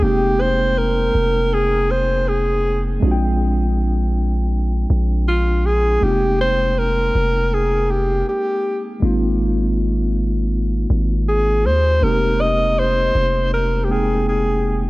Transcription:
0.00 F1 G#3 A#3 C4 D#4 G4
0.05 G5
0.41 C5
0.78 A#4
1.15 F1
1.54 G#4
1.91 C5
2.28 G#4
3.00 A#1 G#3 C4 D4 F4
3.05 F#4
3.11 G5
4.90 A#1
5.28 F4
5.66 G#4
6.00 F1 G#3 A#3 C4 D#4 G4
6.05 F4
6.12 G5
6.41 C5
6.79 A#4
7.15 F1
7.54 G#4
7.91 G4
8.29 G4
9.00 G#1 G#3 A#3 C4
9.04 D#4 F4
10.90 G#1
11.28 G#4
11.65 D#2 C5
12.00 F1 G#3 A#3 C4 D#4 A#4
12.05 G4
12.41 D#5
12.79 C5
13.15 F1
13.54 A#4
13.84 G4
13.89 G#3 A#3 C4 D#4 G#4 G5
14.29 G#4

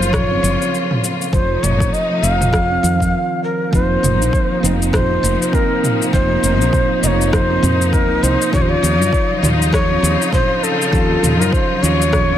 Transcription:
Already playing: F#1 C#3 A#3 F4 C5
0.02 shaker
0.13 F3 C#5, kick, cross-stick, mid tom, shaker
0.31 C4
0.43 F#1 F3, shaker
0.62 shaker
0.74 shaker
0.91 mid tom
1.04 shaker
1.22 shaker
1.32 F1 C3 F3 A3 D#4 C5, kick, shaker
1.63 F1 F3 C#5, mid tom, shaker
1.80 A1 D#4, kick, shaker
1.93 D#5, shaker
2.11 F3
2.22 F1 F3 F5, shaker
2.41 mid tom, shaker
2.53 F3, kick, cross-stick, shaker
2.71 C4
2.83 F2 D#3, shaker
3.00 F3, kick, shaker
3.44 A#4
3.71 F1 C3 F3 A#3 C4 D#4 C5, kick, shaker
3.75 D#4
4.03 F1, mid tom, shaker
4.21 A#1 D#4, shaker
4.33 kick, shaker
4.51 F3
4.61 F1 F3 A#3 C4
4.65 D#4, shaker
4.82 shaker
4.93 F3 C5, kick, cross-stick, mid tom, shaker
5.11 C4
5.23 F1 F3, shaker
5.42 shaker
5.52 A#3 C4 D#4 A#4, kick, shaker
5.83 mid tom, shaker
6.02 shaker
6.11 F1 F3 A#3 C4 D#4 C5, kick, shaker
6.43 F1 F3, shaker
6.61 A#1 D#4, shaker
6.73 kick, mid tom, shaker
6.91 F3
7.01 F1 C3 F3 A#3 D#4 D#5, shaker
7.07 C#5
7.21 shaker
7.33 F3 C5, kick, cross-stick, shaker
7.51 C4
7.63 F2 F3, mid tom, shaker
7.82 shaker
7.92 A#3 C4 D#4 A#4, kick, shaker
8.10 C2
8.23 C2 C5, shaker
8.42 shaker
8.53 D#2 C#3 F3 C#4 F4 C#5, kick, mid tom, shaker
8.62 C5
8.69 C#5
8.83 D#2 F3, shaker
9.00 F#2 D#4, shaker
9.13 kick, shaker
9.31 F#3
9.43 D#2 F3 F4, mid tom, shaker
9.62 shaker
9.73 F3 C#5, kick, cross-stick, shaker
9.91 C4
10.02 D#2 F3, shaker
10.22 shaker
10.33 F4 C5, kick, mid tom, shaker
10.63 A4, shaker
10.82 shaker
10.93 D#2 F3 C#4 F4, kick, shaker
11.23 D#2 F3, mid tom, shaker
11.40 F#2 D#4 A#4, shaker
11.52 C5, kick, shaker
11.71 F#3
11.82 D#2 F3 C#4 F4 C#5, shaker
12.02 shaker
12.13 F3, kick, cross-stick, mid tom, shaker
12.32 C4

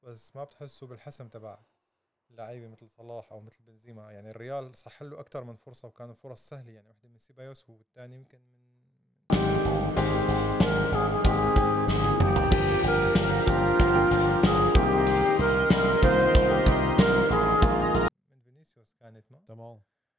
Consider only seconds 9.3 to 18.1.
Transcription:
Already playing: D#3 G#3 C4 G4
9.33 G#1 G4, snare, closed hi-hat
9.65 G1, closed hi-hat
9.96 G#1 D#3 G#3 C4 G4, closed hi-hat
10.28 G#1, closed hi-hat
10.60 G#1 A#4, snare, closed hi-hat
10.92 G#1 G#4, closed hi-hat
11.11 G#4
11.24 G#1 D#3 G#3 C4 G4 G#4, kick, closed hi-hat
11.56 G#2 D#3 G#3 C4 G5, kick, closed hi-hat
11.88 G#1, snare
11.92 G#4
12.04 high tom
12.19 F#1 G4, mid tom
12.36 floor tom
12.51 G1 F3 A#3 D4 G4 F5 G5 A#5, kick, crash
12.83 G1 A#4, closed hi-hat
13.15 G1 A#4, snare, closed hi-hat, tambourine
13.46 G1 F3 A#3 D4 F4 G4, kick, closed hi-hat
13.80 G1, kick, closed hi-hat
13.94 F3 A#3 D4 G5
14.11 G1, closed hi-hat
14.43 G1 G#4, snare, closed hi-hat, tambourine
14.74 C2 D#3 A#3 C4 G4 A#4 D#5 C6, kick, closed hi-hat
15.07 closed hi-hat
15.39 C2 A#4, closed hi-hat
15.70 C2 A#4, snare, closed hi-hat, tambourine
16.02 C2 D#3 A#3 C4 F4 C5, kick, closed hi-hat
16.35 C2, kick, closed hi-hat
16.50 D#3 A#3 C4 G4
16.66 C2, kick, closed hi-hat
16.98 C2 A#4, snare, closed hi-hat, tambourine
17.30 A1 G#4, closed hi-hat
17.61 A#1 D#3 G#3 A#3 F4 D#5 A#5, kick, closed hi-hat
17.94 A#1 A#4, closed hi-hat

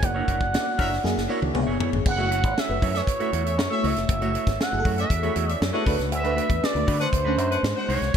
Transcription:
0.02 F#1 A#3 E4 F#4 D5 F#5, muted clean electric guitar stroke, kick, closed hi-hat
0.15 D4 E4 A#4 C#5
0.28 F#1 D4 E4 A#4 C#5, kick, closed hi-hat
0.41 muted clean electric guitar stroke, kick
0.53 A#3 E4 F#4 C#5, snare, closed hi-hat
0.60 D5
0.66 muted clean electric guitar stroke
0.78 F#1 C#4 D4 E4 A#4 C#5 E5, kick, open hi-hat
0.91 muted clean electric guitar stroke, snare
1.03 F#2 A#3 E4 F#4 G#4, snare
1.16 F#1, muted clean electric guitar stroke, snare
1.28 A#3 D4 E4 F#4 A#4 C#5 D5
1.42 C#2, muted clean electric guitar stroke, high tom
1.54 C#2 B3 D4 G#4 C#5, muted clean electric guitar stroke, mid tom
1.61 E4
1.67 F#1 B3 E4 G#4 C#5
1.79 B3 E4 G#4 C#5, floor tom
1.92 G#1, muted clean electric guitar stroke, floor tom
2.05 F#1 F#5, muted clean electric guitar stroke, kick, crash
2.18 A3 E4 F#4 C#5
2.31 A3 E4 F#4 C#5, closed hi-hat
2.44 G#1, muted clean electric guitar stroke, kick, closed hi-hat
2.58 E5, snare
2.68 F#1 A3 E4 F#4 B4, muted clean electric guitar stroke
2.82 F#2 A3 E4 F#4 C#5, kick, open hi-hat
2.94 C#4 A4 C#5 E5, muted clean electric guitar stroke, snare, closed hi-hat
3.07 muted clean electric guitar stroke, kick, closed hi-hat
3.20 A3 C#4 E4 F#4 A4 C#5 E5, closed hi-hat
3.32 E2 A3 E4 F#4 C#5, closed hi-hat
3.45 C#4 A4 E5, muted clean electric guitar stroke, closed hi-hat
3.58 F#2, muted clean electric guitar stroke, snare
3.70 A3 C#4 E4 F#4 A4 C#5 E5, muted clean electric guitar stroke
3.83 C#2 A3 E4 F#4 C#5 E5, open hi-hat
3.96 F1, muted clean electric guitar stroke, snare, closed hi-hat
4.09 F#1, muted clean electric guitar stroke, kick, closed hi-hat
4.21 A3 E4 F#4 C#5 E5, closed hi-hat
4.34 A3 E4 F#4 C#5, closed hi-hat
4.46 G#1, muted clean electric guitar stroke, kick, snare, closed hi-hat
4.61 F#5, snare
4.72 F#1 A3 E4 F#4 G#4, muted clean electric guitar stroke
4.80 A4
4.85 F#2 A3 E4 F#4 C#5, kick, open hi-hat
4.98 C#4 A4 E5, muted clean electric guitar stroke, closed hi-hat
5.10 E2, muted clean electric guitar stroke, kick, closed hi-hat
5.23 A3 C#4 E4 F#4 A4 C#5 E5, closed hi-hat
5.34 E2 A3 E4 F#4 C#5, closed hi-hat
5.47 C#4 A4 E5, muted clean electric guitar stroke, closed hi-hat
5.52 D5
5.60 F#2, muted clean electric guitar stroke, snare
5.73 A3 D4 E4 F#4 B4 C#5 F#5
5.85 D2 A3 D4 F#4 B4, kick, open hi-hat
5.98 C#2, muted clean electric guitar stroke, snare, closed hi-hat
6.11 D2 E5, muted clean electric guitar stroke, closed hi-hat
6.24 A3 D4 F#4 B4, closed hi-hat
6.36 A3 D4 F#4 B4, closed hi-hat
6.49 E2, muted clean electric guitar stroke, kick, closed hi-hat
6.64 D5, snare
6.75 D2 A3 D4 F#4 B4, muted clean electric guitar stroke, closed hi-hat
6.86 D3 A3 D4 F#4 B4, kick, open hi-hat
7.00 D4 B4 C5 F#5, muted clean electric guitar stroke, snare, closed hi-hat
7.13 D2, muted clean electric guitar stroke, kick, closed hi-hat
7.25 A3 C#4 D4 F#4 B4 F#5
7.37 F#2 A3 D4 F#4 B4, closed hi-hat
7.50 D4 B4 F#5, muted clean electric guitar stroke, closed hi-hat
7.62 G#2, muted clean electric guitar stroke, snare
7.76 G#3 D#4 F#4 C5 F#5, muted clean electric guitar stroke
7.88 C2 G#3 D#4 F#4 C5 C#5, open hi-hat
8.01 C2, muted clean electric guitar stroke, snare, closed hi-hat

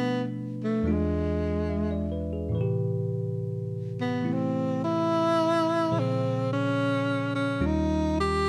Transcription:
Already playing: B2 F3 A3 B3 D4 B4
0.64 A3
0.83 E2 E3 G#3 D4
0.87 F4
0.92 G#3
1.69 E5
1.91 D5
2.12 B4
2.33 G#4
2.49 A2 E3
2.55 C3 B4
2.61 G4
4.01 B3
4.22 E3 A3 C4 E4
4.33 C4
4.84 E4
5.92 A#2 C#3 F3 G#4 C5
5.99 C4
6.53 C#4
7.35 C#4
7.60 D#2 D#3 G3 C#4 F4
7.66 D#4
8.20 G4

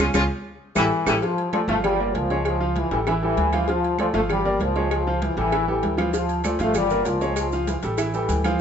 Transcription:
0.00 C#2
0.14 C#2 F3 G#3 C#4 F4 G#4, cowbell, high conga, high timbale, claves, maracas
0.75 A1 E3 A3 C#4 E4 G4 A4, cowbell, high conga, high timbale, claves, maracas
1.06 A1 E3 A3 C#4 E4 G4 A4, cowbell, high conga, high timbale, claves, maracas
1.22 F3 F4 F5, cowbell, high conga, low agogo
1.38 high conga, low agogo
1.52 F3 A3 A4 D5, cowbell, high conga, low timbale, low agogo, claves
1.68 G1 F3 A3 F4 F5, cowbell, low agogo
1.84 G3, cowbell, high conga, low conga, low agogo, claves
2.00 A#3 A#4 D5, high conga
2.14 C#2 F3, cowbell, high conga, low timbale, low agogo
2.30 G#3 G#4 C#5, low agogo
2.45 F3, cowbell, low agogo, claves
2.60 F3 F4 F5, high conga
2.76 E3, cowbell, high conga, low timbale, low agogo
2.91 A1 E3 G3 G4 A4, cowbell, high conga
3.07 E3 E4 E5, cowbell, high conga, low agogo, claves
3.22 E3 G3 G4 A4, high conga
3.37 D2, cowbell, high conga, low timbale, low agogo
3.53 F3 F4 F5, cowbell, high conga, low agogo, claves
3.68 F3 F4 F5, cowbell, high conga, low agogo
3.84 high conga, low agogo
3.98 F3 A3 A4 D5, cowbell, high conga, low timbale, low agogo, claves
4.14 G1 F3 A3 F4 F5, cowbell, low agogo
4.29 G3, cowbell, high conga, low conga, low agogo, claves
4.45 A#3 A#4 D5, high conga, low conga
4.60 C#2 F3, cowbell, high conga, low timbale, low agogo
4.76 G#3 G#4 C#5, high conga, low agogo
4.91 F3, cowbell, low agogo, claves
5.07 F3 F4 F5, high conga
5.22 E3, cowbell, high conga, low timbale, low agogo
5.37 A1 E3 G3 G4 A4, cowbell, high conga
5.52 E3 E4 E5, cowbell, high conga, low agogo, claves
5.67 E3 G3 G4 A4, high conga
5.83 D2, cowbell, high conga, low timbale, low agogo
5.97 F3 F4 F5, cowbell, high conga, low agogo, claves
6.13 F3 F4 F5, cowbell, high conga, low agogo, maracas
6.29 high conga, low agogo, maracas
6.44 F3 A3 A4 D5, cowbell, high conga, low timbale, low agogo, claves, maracas
6.59 G1 F3 A3 F4 F5, cowbell, high conga, low agogo, maracas
6.74 G3, cowbell, high conga, low conga, low agogo, claves, maracas
6.90 A#3 A#4 D5, high conga, low conga, maracas
7.05 C#2 F3, cowbell, high conga, low timbale, low agogo, maracas
7.21 G#3 G#4 C#5, low agogo, maracas
7.36 F3, cowbell, high conga, low agogo, claves, maracas
7.52 F3 F4 F5, high conga, maracas
7.67 E3, cowbell, high conga, low timbale, low agogo, maracas
7.83 A1 G3 G4 A4, cowbell, high conga, maracas
7.98 E3 E4 E5, cowbell, high conga, low agogo, claves, maracas
8.13 E3 G3 G4 A4, high conga, maracas
8.29 D2, cowbell, high conga, low timbale, low agogo, maracas
8.44 F3 F4 F5, cowbell, high conga, low agogo, claves, maracas

